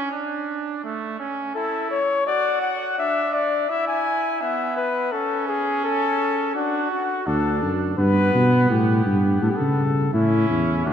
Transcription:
Already playing: C#4
0.12 D4
0.84 A3
1.20 C#4
1.55 E4 A4
1.91 C#5
2.27 F#4 D5
2.62 F#5
2.99 D4 E5
3.34 D5
3.70 E4 E5
3.88 G#5
4.41 B3 E5
4.77 B4
5.12 C#4 A4
5.48 G#4
5.85 A4
6.55 D4 F#4
6.92 F#4
7.26 D2 D4 A4
7.63 F#2
7.98 G2 B3 B4
8.35 B2
8.70 A2 G4
9.06 G2
9.42 A2 A4
9.50 G4
9.56 C#3 A4
10.14 A2 C#4 E4
10.50 E2
10.86 D2 D4 F#4

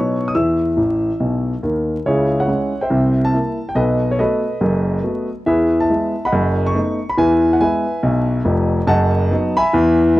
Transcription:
Already playing: B2 F#3 B3 D#4 C#5 C#6
0.28 D#6
0.35 E2 E3 E5 E6
0.77 A1 A2
1.20 B1 B2
1.63 D#2 D#3
2.06 C#2 C#3 E4 G#4 C#5
2.40 C#5 F#5
2.48 G#3 C#4 E4
2.81 C5 E5 G5
2.90 C2 C3
3.25 A5
3.33 A#3 E4
3.69 G5
3.75 B1 B2 A4 B4 D#5
4.11 C#5
4.19 A3 B3 F#4 A4 B4 D#5
4.61 F#1 F#2
5.03 A3 B3 F#4
5.46 E2 E3 G#4 B4 E5
5.80 E5 A5
5.90 G#3 B3 E4
6.25 D#5 F#5 B5
6.32 F#1 F#2
6.66 C#6
6.74 A3 B3 D#4
7.09 B5
7.17 E2 E3 B4 E5 G#5
7.53 F#5
7.60 G#3 B3 E4 B4 E5 G#5
8.03 B1 B2
8.45 F1 F2
8.87 F#1 F#2 D#5 F#5 A5
9.31 F#3 B3 D#4
9.57 E5 G#5 B5
9.73 E2 E3
10.16 G#3 B3

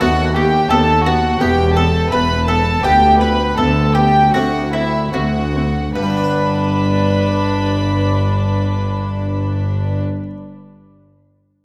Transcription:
0.01 D#2 A3 B3 F#4 F#5
0.34 B3 G4 G5
0.69 D#2 B3 A4 A5
1.04 B3 F#4 F#5
1.39 E1 E2 B3 E4 G4 G5
1.74 B3 A4 A5
2.10 E1 E2 B3 B4 B5
2.46 B3 A4 A5
2.83 D2 B3 G4 G5
3.19 B3 B4 B5
3.57 D2 B3 A4 A5
3.95 B3 G4 G5
4.32 D2 A3 C4 D4 F#4 F#5
4.72 C4 E4 E5
5.13 D2 C4 F#4 F#5
5.54 C4
5.95 G1 G2 D4 B4 B5
6.03 G3
6.10 B3
6.17 D4
6.24 B4

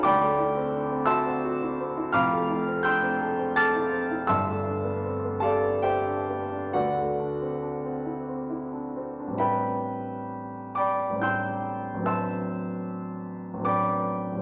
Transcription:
0.03 D2 D5 G5 B5 D6
0.21 A3
0.39 E4
0.56 C4
0.72 D4
0.90 C4
1.06 F#4 E5 A5 C6 E6
1.26 C4
1.45 F#4
1.62 E4
1.80 C4
1.98 E4
2.12 F1 F2 F5 B5 D6 F6
2.33 A3
2.50 E4
2.67 C4
2.83 D4 G5 C6 E6 G6
3.02 C4
3.21 A4
3.39 C4
3.56 A4 A5 D6 F6 A6
3.75 E4
3.92 C4
4.11 E4
4.27 G1 G2 E5 A5 C6 E6
4.47 A3
4.66 D4
4.84 B3
5.05 C4
5.24 B3
5.40 G4 A4 D5 F5 A5
5.63 B3
5.82 G4 C5 E5 G5
6.06 D4
6.29 B3
6.51 D4
6.73 D2 F#4 B4 D5 F#5
6.97 A3
7.20 D4
7.41 C4
7.63 D4
7.84 C4
8.06 E4
8.29 C4
8.50 E4
8.73 D4
8.96 C4
9.20 D4
9.27 A1 G3
9.32 C4 D4
9.37 E4 B4 E5 G5 B5
10.75 D5 G5 B5 D6
11.10 A1 G3
11.15 C4 D4
11.20 E4 G5 C6 E6 G6
11.94 A1 F#3
11.99 C4 D4
12.04 B4 E5 A5 C6 E6
13.53 A1 F#3
13.59 C4 D4
13.64 B4 D5 G5 B5 D6
14.32 A1 G3
14.38 C4

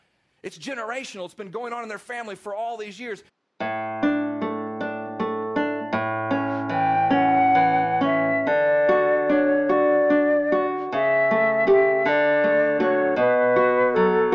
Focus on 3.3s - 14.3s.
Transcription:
3.60 A2
4.03 D4
4.41 A3
4.80 D4
5.20 A3
5.56 D4
5.93 A2
6.31 C#4
6.69 E3 G5
7.10 C#4 F#5
7.55 E3
8.01 C#4 E5
8.47 D3 D5
8.89 F#4
9.29 D4 C#5
9.69 F#4 D5
10.10 D4
10.52 F#4
10.92 C#3 E5
11.31 A3
11.67 A3 G4 E5
12.05 D3 D5
12.44 A3
12.80 A3 F#4 C#5
13.16 B2 B4
13.56 F#4
13.95 F#3 A4

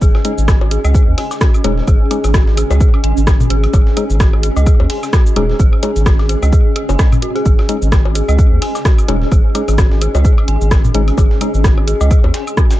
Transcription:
Already playing: C#4 G#4 D#5 G#5
0.01 G#1 G#4, kick, cabasa, shaker
0.15 snare, high bongo, low woodblock
0.25 G#3 C#4 D#4 G#4, closed hi-hat, cabasa, shaker
0.38 G#1, cabasa
0.48 F#4, kick, cross-stick, snare, cowbell, cabasa, low woodblock, shaker
0.61 high bongo
0.71 G#4, closed hi-hat, cabasa, shaker
0.84 C#2 D#5, cabasa, low woodblock
0.94 G#4, kick, cabasa, shaker
1.08 D#2
1.18 G#5, closed hi-hat, open hi-hat, high bongo, low woodblock
1.31 snare, cowbell, cabasa
1.41 F#4, kick, cross-stick, snare, cabasa, shaker
1.54 cabasa, low woodblock
1.64 D#1 G#3 C#4 D#4 G#4, closed hi-hat, high bongo, shaker
1.78 snare
1.87 G#1 G#4, kick, cabasa, low woodblock, shaker
2.11 G#3 C#4 D#4 G#4, closed hi-hat, cowbell, cabasa, shaker
2.24 G#1, closed hi-hat, high bongo, cabasa, low woodblock
2.34 F#4, kick, cross-stick, snare, cabasa, shaker
2.47 snare
2.57 G#4, closed hi-hat, cabasa, low woodblock, shaker
2.71 C#2 D#5, high bongo, cabasa
2.80 G#4, kick, cabasa, shaker
2.94 cowbell, low woodblock
3.04 G#1 G#5, closed hi-hat, shaker
3.17 G#1, cabasa
3.27 F#4, kick, cross-stick, snare, high bongo, cabasa, low woodblock, shaker
3.40 mid tom, cabasa
3.50 G#1 G#4, closed hi-hat, shaker
3.64 closed hi-hat, low woodblock
3.73 G#1 G#4, kick, cowbell, high bongo, cabasa, shaker
3.87 snare
3.97 G#3 C#4 D#4 G#4, closed hi-hat, cabasa, low woodblock, shaker
4.10 G#1, cabasa
4.20 F#4, kick, cross-stick, snare, cabasa, shaker
4.33 high bongo, low woodblock
4.43 G#4, closed hi-hat, cabasa, shaker
4.57 C#2 D#5, cowbell, cabasa
4.66 G#4, kick, cabasa, low woodblock, shaker
4.80 D#2, high bongo
4.90 G#5, closed hi-hat, open hi-hat
5.03 snare, cabasa, low woodblock
5.13 F#4, kick, cross-stick, snare, cabasa, shaker
5.26 cabasa
5.36 D#1 G#3 C#4 D#4 G#4, closed hi-hat, cowbell, high bongo, low woodblock, shaker
5.50 snare
5.59 G#1 G#4, kick, cabasa, shaker
5.73 low woodblock
5.83 G#3 C#4 D#4 G#4, closed hi-hat, high bongo, cabasa, shaker
5.96 G#1, closed hi-hat, cabasa
6.06 F#4, kick, cross-stick, snare, cabasa, low woodblock, shaker
6.19 snare, cowbell
6.29 G#4, closed hi-hat, cabasa, shaker
6.43 C#2 D#5, high bongo, cabasa, low woodblock
6.52 G#4, kick, cabasa, shaker
6.76 G#4, closed hi-hat, low woodblock, shaker
6.89 F#1 G#5, high bongo, cabasa
6.99 D#5, kick, cross-stick, snare, cowbell, cabasa, shaker
7.12 mid tom, cabasa, low woodblock
7.22 F#4, closed hi-hat, shaker
7.35 G#4, closed hi-hat
7.45 G#1 G#4, kick, cabasa, shaker
7.59 snare, high bongo, low woodblock
7.69 G#3 C#4 D#4 G#4, closed hi-hat, cabasa, shaker
7.82 G#1, cabasa
7.92 F#4, kick, cross-stick, snare, cowbell, cabasa, low woodblock, shaker
8.05 high bongo
8.15 G#4, closed hi-hat, cabasa, shaker
8.28 C#2 D#5, cabasa, low woodblock
8.38 G#4, kick, cabasa, shaker
8.52 D#2
8.62 G#5, closed hi-hat, open hi-hat, high bongo, low woodblock
8.75 snare, cowbell, cabasa
8.85 F#4, kick, cross-stick, snare, cabasa, shaker
8.98 cabasa, low woodblock
9.08 D#1 G#3 C#4 D#4 G#4, closed hi-hat, high bongo, shaker
9.22 snare
9.32 G#1 G#4, kick, cabasa, low woodblock, shaker
9.55 G#3 C#4 D#4 G#4, closed hi-hat, cowbell, cabasa, shaker
9.68 G#1, closed hi-hat, high bongo, cabasa, low woodblock
9.78 F#4, kick, cross-stick, snare, cabasa, shaker
9.91 snare
10.01 G#4, closed hi-hat, cabasa, low woodblock, shaker
10.15 C#2 D#5, high bongo, cabasa
10.25 G#4, kick, cabasa, shaker
10.38 cowbell, low woodblock
10.48 G#1 G#5, closed hi-hat, shaker
10.61 G#1, cabasa
10.71 F#4, kick, cross-stick, snare, high bongo, cabasa, low woodblock, shaker
10.85 mid tom, cabasa
10.94 G#1 G#3 C#4 D#4 G#4, closed hi-hat, shaker
11.08 closed hi-hat, low woodblock
11.18 G#1 G#4, kick, cowbell, high bongo, cabasa, shaker
11.31 snare
11.41 G#3 C#4 D#4 G#4, closed hi-hat, cabasa, low woodblock, shaker
11.54 G#1, cabasa
11.64 F#4, kick, cross-stick, snare, cabasa, shaker
11.78 high bongo, low woodblock
11.87 G#4, closed hi-hat, cabasa, shaker
12.01 C#2 D#5, cowbell, cabasa
12.11 G#4, kick, cabasa, low woodblock, shaker
12.24 D#2, high bongo
12.34 G#5, snare, closed hi-hat, shaker
12.47 cabasa, low woodblock
12.57 F#4, kick, cross-stick, cabasa, shaker
12.71 snare, cabasa, shaker

